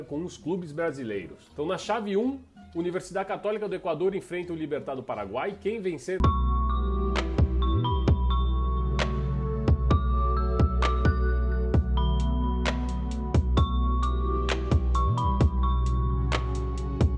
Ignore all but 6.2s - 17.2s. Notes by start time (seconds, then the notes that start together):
6.24 B1 B2 E3 G3 E4 G4 C#6, kick
6.70 D6
7.17 clap
7.39 B1, kick
7.62 C#6
7.73 B2
7.84 B5
7.90 B1
8.08 B1 C#3 F#3 A3 F#4 A4, kick
8.30 C#6
9.00 clap
9.68 B1, kick
9.91 B1 D3 D6, kick
10.37 E6
10.59 B1, kick
10.82 D6, clap
11.05 B1 F#6, kick
11.74 B1 D3 B3, kick, closed hi-hat
11.97 B5
12.20 closed hi-hat
12.66 clap, closed hi-hat
12.89 closed hi-hat
13.11 closed hi-hat
13.34 B1, kick, closed hi-hat
13.57 B1 B2 E3 G3 E4 G4 C#6, kick, closed hi-hat
14.02 D6, closed hi-hat
14.49 clap, closed hi-hat
14.71 B1, kick, closed hi-hat
14.94 C#6, closed hi-hat
15.06 B2
15.17 B5, closed hi-hat
15.23 B1
15.40 B1 A2 C#3 F#3 C#4 F#4, kick, closed hi-hat
15.63 C#6
15.86 closed hi-hat
16.32 clap, closed hi-hat
16.55 closed hi-hat
16.78 closed hi-hat
17.01 B1, kick, closed hi-hat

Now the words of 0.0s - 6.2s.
com os clubes brasileiros. Então na chave 1, Universidade Católica do Equador enfrenta o Libertad do Paraguai. Quem vencer